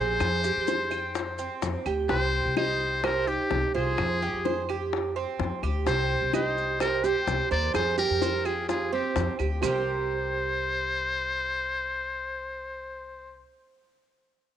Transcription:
Already playing: A#1 G#4 C5
0.20 F2, high bongo, claves, maracas
0.44 G4, high bongo, maracas
0.56 F2
0.67 C5, high bongo, maracas
0.91 G5, high bongo, claves, maracas
1.15 high bongo, maracas
1.38 C4, maracas
1.62 F2, high bongo, low bongo, maracas
1.86 D2 G4, high bongo, claves, maracas
2.09 C2 C4 G4 C5, high bongo
2.45 C2
2.57 D#4 G4 C5, high bongo, claves
3.04 G4 A#4 C5, high bongo, claves
3.27 D#4 G4
3.51 C2, high bongo, low bongo
3.75 C2 F4 G#4 C5
3.98 F2, high bongo, claves
4.22 G4, high bongo
4.34 F2
4.45 C5, high bongo
4.69 G4, high bongo, claves
4.93 high bongo
5.16 C4
5.39 F2, high bongo, low bongo
5.63 D2 G4, high bongo, claves
5.86 C2 C4 G4 C5, high bongo, maracas
6.21 C2
6.33 D#4 G4 C5, high bongo, claves, maracas
6.58 maracas
6.80 G4 A#4 C5, high bongo, claves, maracas
7.04 G4 C5, maracas
7.27 C2, high bongo, low bongo, maracas
7.51 D#2 A#4 C5 D5, maracas
7.74 F2 G#4 C5, high bongo, claves, maracas
7.98 G4 A#4, high bongo, maracas
8.10 F2
8.22 C5, high bongo, maracas
8.45 F4 G4 G#4, high bongo, claves, maracas
8.69 F4 G#4, high bongo, maracas
8.92 C4 G4
9.16 F2, high bongo, low bongo, maracas
9.39 D2 G4, high bongo, claves, maracas
9.62 C2 C4 G4 A#4 C5, low bongo, claves, maracas

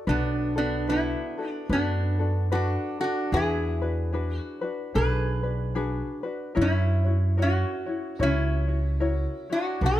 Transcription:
0.07 B1 B3 D4 F#4 A4 B4
0.56 B3 D4 F#4 A4
0.89 B3 D4 E4 F#4 A4 B4
1.38 D4 F#4 A4
1.50 D4
1.69 F#2 D4 F#4 A4 B4
1.74 B3
2.19 D4 F#4 A4
2.52 D4 F#4 A4 B4
3.00 D4 F#4 A4
3.32 E2 D4 F#4 G#4 B4
3.37 E4
3.82 D4 F#4 B4
4.12 D4 F#4 G#4 B4
4.39 F#4
4.61 D4 F#4 B4
4.94 B1 D4 F#4 G#4 B4
5.43 D4 F#4 B4
5.75 D4 F#4 G#4 B4
6.23 D4 F#4 B4
6.55 F#2 E4 F#4 A#4 C#5
6.61 C#4 E4
7.04 E4 F#4 C#5
7.37 E4 F#4 A#4 C#5
7.42 C#4 F#4
7.86 E4 F#4 C#5
8.19 C#2 E4 F#4 A#4 C#5
8.23 C#4
8.67 E4 F#4 C#5
9.00 E4 F#4 A#4 C#5
9.50 E4 F#4 C#5
9.54 D4
9.81 B1 D4 F#4 A4 B4
9.86 F#4 B4

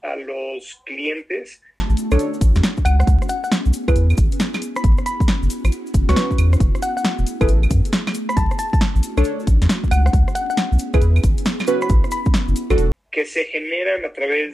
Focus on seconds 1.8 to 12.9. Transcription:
Already playing: A3 C#4 D4 F#4
1.89 A1, cabasa
1.97 closed hi-hat, cabasa
2.11 B1 D4 A4 C#5, cross-stick, closed hi-hat, cabasa, claves
2.19 closed hi-hat, cabasa
2.34 cabasa
2.41 A1, kick, closed hi-hat, cabasa
2.55 E2, snare, closed hi-hat, cabasa
2.63 snare, closed hi-hat, cabasa
2.77 kick, cabasa
2.85 C#2 B3 E4 G#4 F#5, closed hi-hat, cabasa, claves
3.00 F#5, cross-stick, cabasa
3.07 C#2, kick, closed hi-hat, cabasa
3.22 cross-stick, cabasa
3.29 F#5, closed hi-hat, cabasa
3.44 F#5, cabasa
3.52 snare, closed hi-hat, cabasa
3.65 B1, cabasa
3.73 closed hi-hat, cabasa
3.88 C#2 E4 G#4 B4, kick, cross-stick, closed hi-hat, cabasa, claves
3.96 E2, closed hi-hat, cabasa
4.10 cabasa, claves
4.17 G#1, kick, closed hi-hat, cabasa
4.32 closed hi-hat, cabasa
4.40 snare, closed hi-hat, cabasa
4.54 snare, cabasa, claves
4.62 C#4 F#4, closed hi-hat, cabasa
4.76 B5, cross-stick, cabasa
4.84 A1, kick, closed hi-hat, cabasa
4.97 cross-stick, cabasa
5.06 B5, closed hi-hat, cabasa
5.20 kick, cabasa
5.28 snare, closed hi-hat, cabasa
5.42 F#1, cabasa
5.50 closed hi-hat, cabasa
5.64 A1, cross-stick, closed hi-hat, cabasa, claves
5.72 closed hi-hat, cabasa
5.86 cabasa
5.94 F#1, kick, closed hi-hat, cabasa
6.09 C#2 C#4 F#4 B4 C#6, snare, closed hi-hat, cabasa
6.16 snare, closed hi-hat, cabasa
6.31 kick, cabasa
6.38 E2, closed hi-hat, cabasa, claves
6.53 cross-stick, cabasa
6.60 F#1 A3 G#4, kick, closed hi-hat, cabasa
6.75 cross-stick, cabasa
6.82 F#5, closed hi-hat, cabasa
6.97 F#5, cabasa
7.05 snare, closed hi-hat, cabasa
7.18 E1, cabasa
7.27 closed hi-hat, cabasa
7.41 F#1 E4 G#4 A4 B4, kick, cross-stick, closed hi-hat, cabasa, claves
7.48 A1, closed hi-hat, cabasa
7.63 cabasa, claves
7.71 F#2, kick, closed hi-hat, cabasa
7.85 closed hi-hat, cabasa
7.93 snare, closed hi-hat, cabasa
8.07 snare, cabasa, claves
8.14 A3 C#4 D4 F#4, closed hi-hat, cabasa
8.29 B5, cross-stick, cabasa
8.37 B1 A5, kick, closed hi-hat, cabasa
8.51 cross-stick, cabasa
8.59 A5, closed hi-hat, cabasa
8.73 A5, kick, cabasa
8.81 snare, closed hi-hat, cabasa
8.95 A1, cabasa
9.03 closed hi-hat, cabasa
9.17 B1 D4 A4 C#5, cross-stick, closed hi-hat, cabasa, claves
9.24 closed hi-hat, cabasa
9.40 cabasa
9.47 A1, kick, closed hi-hat, cabasa
9.61 E2, snare, closed hi-hat, cabasa
9.69 snare, closed hi-hat, cabasa
9.84 kick, cabasa
9.91 C#2 B3 E4 G#4 F#5, closed hi-hat, cabasa, claves
10.06 F#5, cross-stick, cabasa
10.13 C#2, kick, closed hi-hat, cabasa
10.28 cross-stick, cabasa
10.35 F#5, closed hi-hat, cabasa
10.50 F#5, cabasa
10.57 snare, closed hi-hat, cabasa
10.72 B1, cabasa
10.79 closed hi-hat, cabasa
10.94 C#2 E4 G#4 B4, kick, cross-stick, closed hi-hat, cabasa, claves
11.02 E2, closed hi-hat, cabasa
11.16 cabasa, claves
11.24 G#1, kick, closed hi-hat, cabasa
11.37 closed hi-hat, cabasa
11.45 snare, closed hi-hat, cabasa
11.59 snare, cabasa, claves
11.67 C#4 F#4 B4, closed hi-hat, cabasa
11.81 B5, cross-stick, cabasa
11.89 A1, kick, closed hi-hat, cabasa
12.04 cross-stick, cabasa
12.11 B5, closed hi-hat, cabasa
12.26 kick, cabasa
12.34 snare, closed hi-hat, cabasa
12.48 F#1, cabasa
12.56 closed hi-hat, cabasa
12.70 A1 D4 F#4 A4, cross-stick, closed hi-hat, cabasa, claves
12.78 E1 A3 D4, closed hi-hat, cabasa

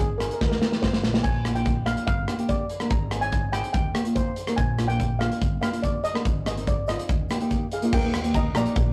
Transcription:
Already playing: G#1 G#4
0.00 shaker
0.18 C4 D#4 G#4 A#4, cross-stick, closed hi-hat, shaker
0.26 A#4
0.31 A#4, closed hi-hat
0.41 D#2 A#4, kick, snare, shaker
0.49 A#4, snare
0.57 A#3 A#4
0.62 D#4 G4 A#4, snare, shaker
0.71 A#3 D#4 G4, snare
0.82 G1 C5, kick, snare, shaker
0.93 snare
1.03 A#1, snare, shaker
1.13 A#3 D#4 G4, snare
1.23 A#1 G#5, kick, closed hi-hat, splash, shaker
1.45 A#3 D4 F4, cross-stick, closed hi-hat, shaker
1.54 A#3 D4 F4 G5, closed hi-hat, shaker
1.65 kick, closed hi-hat, shaker
1.85 A#3 D4 F4 F5, cross-stick, closed hi-hat, shaker
1.97 closed hi-hat, shaker
2.07 G1 F5, kick, closed hi-hat, shaker
2.27 A#3 D4 G4, cross-stick, closed hi-hat, shaker
2.37 A#3 D4 G4, closed hi-hat
2.49 D5, kick, closed hi-hat, shaker
2.70 closed hi-hat, shaker
2.80 A#3 D4 A#4, cross-stick, closed hi-hat, shaker
2.90 G#1 A#5, kick, closed hi-hat, shaker
3.10 C4 D#4 G#4, cross-stick, closed hi-hat, shaker
3.21 C4 D#4 G#4 G#5, closed hi-hat
3.32 kick, closed hi-hat, shaker
3.52 C4 D#4 G#4 G5, cross-stick, closed hi-hat, shaker
3.64 closed hi-hat
3.73 D#2 G5, kick, closed hi-hat, shaker
3.94 A#3 D#4 G4, cross-stick, closed hi-hat, shaker
4.04 A#3 D#4 F4, closed hi-hat
4.15 C5, kick, closed hi-hat, shaker
4.36 closed hi-hat, shaker
4.47 A#3 D#4 A#4, cross-stick, closed hi-hat
4.56 A#1 G#5, kick, closed hi-hat, shaker
4.78 A#3 D4 F4, cross-stick, closed hi-hat, shaker
4.88 A#3 D4 F4 G5, closed hi-hat, shaker
5.00 kick, closed hi-hat, shaker
5.19 A#3 D4 F4 F5, cross-stick, closed hi-hat
5.32 closed hi-hat, shaker
5.41 G1, kick, closed hi-hat, shaker
5.61 A#3 D4 G4 F5, cross-stick, closed hi-hat, shaker
5.71 A#3 D4 F4, closed hi-hat
5.83 D5, kick, closed hi-hat, shaker
6.04 D#5, closed hi-hat, shaker
6.13 A#3 D4 A#4, cross-stick, closed hi-hat, shaker
6.25 G#1, kick, closed hi-hat, shaker
6.46 C4 D#4 G#4 D#5, cross-stick, closed hi-hat, shaker
6.57 C4 D#4 A#4, closed hi-hat
6.67 D5, kick, closed hi-hat, shaker
6.88 C4 D#4 F4 D#5, cross-stick, closed hi-hat, shaker
6.98 closed hi-hat, shaker
7.08 D#2, kick, closed hi-hat, shaker
7.29 A#3 D#4 G4, cross-stick, closed hi-hat, shaker
7.40 A#3 D#4 G4, closed hi-hat
7.51 kick, closed hi-hat, shaker
7.72 G#4 F5, closed hi-hat, shaker
7.82 A#3 D#4 F4, closed hi-hat
7.93 D#2 A#4 G5, kick, crash, shaker
8.03 A#3 D#4 G4
8.14 cross-stick, closed hi-hat, shaker
8.23 A#3 D#4 G4, closed hi-hat, shaker
8.34 D#5 A#5, kick, closed hi-hat, shaker
8.55 A#1 A#3 D#4 G4 D5 A#5, cross-stick, closed hi-hat, shaker
8.66 closed hi-hat
8.76 A#1, kick, closed hi-hat, shaker

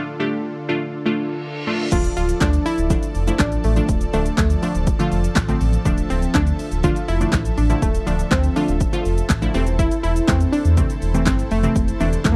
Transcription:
Already playing: D3 A3 D4 F4 A4
0.20 A3 D4 G4
0.69 A3 D4 F4
0.94 reverse cymbal
1.06 A3 D4 F4
1.67 A3 D4 F4 A4
1.92 D1 D3 F3 A3 D4 F4 A4 D5 A5, kick, closed hi-hat, crash, shaker
2.04 closed hi-hat, shaker
2.17 D1 F4, open hi-hat, shaker
2.29 closed hi-hat, shaker
2.41 D2 D3 F3 A3 D4, kick, snare, clap, closed hi-hat, shaker
2.53 closed hi-hat, shaker
2.66 E4, open hi-hat, shaker
2.78 D1, closed hi-hat, shaker
2.90 D3 F3 A3 D4, kick, closed hi-hat, shaker
3.03 closed hi-hat, shaker
3.15 F1, open hi-hat, shaker
3.27 D3 F3 A3 E4, closed hi-hat, shaker
3.39 A1 D4, kick, snare, clap, closed hi-hat, shaker
3.52 closed hi-hat, shaker
3.64 A1 A3, open hi-hat, shaker
3.76 D3 F3 A3 D4, closed hi-hat, shaker
3.89 D1, kick, closed hi-hat, shaker
4.01 closed hi-hat, shaker
4.13 D1 D3 F3 A3 D4, open hi-hat, shaker
4.26 closed hi-hat, shaker
4.37 D2 A3, kick, snare, clap, closed hi-hat, shaker
4.50 closed hi-hat, shaker
4.62 D3 F3 A3 D4, open hi-hat, shaker
4.75 D1, closed hi-hat, shaker
4.87 kick, closed hi-hat, shaker
4.99 D3 F3 A3 F4, closed hi-hat, shaker
5.12 F1, open hi-hat, shaker
5.24 closed hi-hat, shaker
5.35 A1, kick, snare, clap, closed hi-hat, shaker
5.48 D3 F3 A3 C4, closed hi-hat, shaker
5.61 A1, open hi-hat, shaker
5.73 closed hi-hat, shaker
5.85 D1 D3 F3 A3 D4 E5, kick, closed hi-hat, shaker
5.98 closed hi-hat, shaker
6.10 D1 C4, open hi-hat, shaker
6.22 closed hi-hat, shaker
6.34 D2 D3 F3 A3 D4, kick, snare, clap, closed hi-hat, shaker
6.47 closed hi-hat, shaker
6.59 open hi-hat, shaker
6.71 D1, closed hi-hat, shaker
6.83 D3 F3 A3 D4 F4, kick, closed hi-hat, shaker
6.96 closed hi-hat, shaker
7.08 F1 E4, open hi-hat, shaker
7.20 D3 F3 A3 D4, closed hi-hat, shaker
7.32 A1, kick, snare, clap, closed hi-hat, shaker
7.45 closed hi-hat, shaker
7.58 A1 D4, open hi-hat, shaker
7.70 D3 F3 A3 E4, closed hi-hat, shaker
7.82 D1 A3, kick, closed hi-hat, shaker
7.95 closed hi-hat, shaker
8.06 D1 D3 F3 A3 D4, open hi-hat, shaker
8.19 closed hi-hat, shaker
8.31 D2 C4, kick, snare, clap, closed hi-hat, shaker
8.44 closed hi-hat, shaker
8.56 D3 F3 A3 D4 F4, open hi-hat, shaker
8.68 D1, closed hi-hat, shaker
8.80 kick, closed hi-hat, shaker
8.93 D3 F3 A3 F4, closed hi-hat, shaker
9.05 F1, open hi-hat, shaker
9.18 closed hi-hat, shaker
9.29 A1, kick, snare, clap, closed hi-hat, shaker
9.42 D3 F3 A3 E4, closed hi-hat, shaker
9.54 E1 C3 E3 A3 C4 E4 C5 A5, open hi-hat, shaker
9.66 closed hi-hat, shaker
9.79 E4, kick, closed hi-hat, shaker
9.91 closed hi-hat, shaker
10.03 E1 E4, open hi-hat, shaker
10.16 closed hi-hat, shaker
10.28 E2 C3 E3 A3 C4, kick, snare, clap, closed hi-hat, shaker
10.40 closed hi-hat, shaker
10.53 D4, open hi-hat, shaker
10.65 E2, closed hi-hat, shaker
10.77 C3 E3 A3 C4, kick, closed hi-hat, shaker
10.90 closed hi-hat, shaker
11.02 E1, open hi-hat, shaker
11.14 C3 E3 A3 C4, closed hi-hat, shaker
11.26 G1 C4, kick, snare, clap, closed hi-hat, shaker
11.39 closed hi-hat, shaker
11.51 F1 A3, open hi-hat, shaker
11.63 C3 E3 A3 C4, closed hi-hat, shaker
11.76 E1, kick, closed hi-hat, shaker
11.88 closed hi-hat, shaker
12.00 E1 C3 E3 A3 D4, open hi-hat, shaker
12.13 closed hi-hat, shaker
12.24 E2 A3, kick, snare, clap, closed hi-hat, shaker
12.32 A#3

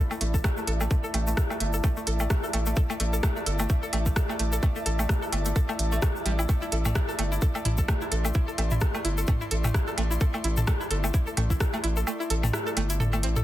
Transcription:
Already playing: A3 E4 D5 E5 B5
0.11 A3, low woodblock, shaker
0.20 A1 A3 A5, closed hi-hat
0.34 A4, kick, shaker
0.44 A3, kick, cross-stick, low woodblock, shaker
0.57 A3, shaker
0.67 A1 A4, closed hi-hat
0.81 A3, low woodblock, shaker
0.91 A3, kick, shaker
1.04 A4, shaker
1.14 A1 A3, closed hi-hat, low woodblock
1.27 A3, shaker
1.37 A4, kick, cross-stick, shaker
1.50 A3, low woodblock, shaker
1.60 G1 A3, closed hi-hat
1.73 A4, shaker
1.84 A3, kick, low woodblock, shaker
1.97 A3, shaker
2.07 A1 A4, closed hi-hat
2.19 A3, low woodblock, shaker
2.30 A3, kick, cross-stick, shaker
2.43 A4, shaker
2.53 A1 A3, closed hi-hat, low woodblock
2.66 A3, shaker
2.76 A4, kick, shaker
2.90 A3, low woodblock, shaker
3.00 A1 A3, closed hi-hat
3.13 A4, shaker
3.23 A3, kick, cross-stick, low woodblock, shaker
3.36 A3, shaker
3.46 G1 A4, closed hi-hat
3.59 A3, low woodblock, shaker
3.69 A3, kick, shaker
3.83 A4, shaker
3.93 A1 A3, closed hi-hat, low woodblock
4.06 A3, kick, shaker
4.16 A4, kick, cross-stick, shaker
4.29 A3, low woodblock, shaker
4.39 A1 A3, closed hi-hat
4.53 A4, shaker
4.63 A3, kick, low woodblock, shaker
4.76 A3, shaker
4.86 A1 A4, closed hi-hat
4.99 A3, low woodblock, shaker
5.09 A3, kick, cross-stick, shaker
5.22 A4, shaker
5.32 G1 A3, closed hi-hat, low woodblock
5.45 A3, closed hi-hat, shaker
5.56 A4, kick, shaker
5.69 A3, low woodblock, shaker
5.79 A1, closed hi-hat
5.92 A3, shaker
6.02 A3, kick, cross-stick, low woodblock, shaker
6.16 shaker
6.26 A1 G3, closed hi-hat
6.39 E4, low woodblock, shaker
6.49 A3, kick, low woodblock, shaker
6.62 E4, shaker
6.72 A1 A4, closed hi-hat
6.85 A3, mid tom, low woodblock, shaker
6.95 E4, kick, cross-stick, shaker
7.09 A4, shaker
7.19 G1 A3, closed hi-hat, low woodblock
7.32 E4, shaker
7.41 A4, kick, shaker
7.55 A3, low woodblock, shaker
7.65 A1 E4 C6, closed hi-hat, mid tom
7.77 A4, kick, shaker
7.88 A3, kick, cross-stick, low woodblock, shaker
8.01 E4, shaker
8.12 A1 A4, closed hi-hat
8.25 A3, low woodblock, shaker
8.33 E4, kick, shaker
8.48 A4, shaker
8.58 A1 A3, closed hi-hat, low woodblock
8.70 E4, mid tom, shaker
8.81 A4, kick, cross-stick, shaker
8.95 A3, low woodblock, shaker
9.05 G1 E4, closed hi-hat
9.18 A4, shaker
9.27 A3, kick, mid tom, low woodblock, shaker
9.41 E4, shaker
9.51 A1 A4, closed hi-hat
9.64 A3, mid tom, low woodblock, shaker
9.74 E4, kick, cross-stick, shaker
9.88 A4, shaker
9.98 A1 A3, closed hi-hat, low woodblock
10.11 E4, shaker
10.21 A4, kick, shaker
10.34 A3, low woodblock, shaker
10.44 A1 E4, closed hi-hat
10.57 A4, mid tom, shaker
10.67 A3, kick, cross-stick, low woodblock, shaker
10.81 E4, shaker
10.91 G1 A4, closed hi-hat
11.04 A3, low woodblock, shaker
11.14 E4, kick, shaker
11.27 A4, shaker
11.37 A1 A3, closed hi-hat, mid tom, low woodblock
11.50 E4, kick, shaker
11.60 A4, kick, cross-stick, shaker
11.73 A3, low woodblock, shaker
11.84 A1 E4, closed hi-hat
11.96 A4, shaker
12.07 A3, low woodblock, shaker
12.20 E4, shaker
12.30 A1 A4, closed hi-hat
12.43 A3, mid tom, low woodblock, shaker
12.53 E4, cross-stick, shaker
12.67 A4, shaker
12.77 G1 A3, closed hi-hat, low woodblock
12.90 E4, closed hi-hat, shaker
13.00 A4, mid tom, shaker
13.13 A3, low woodblock, shaker
13.23 A1 C4, closed hi-hat
13.36 A4, mid tom, shaker

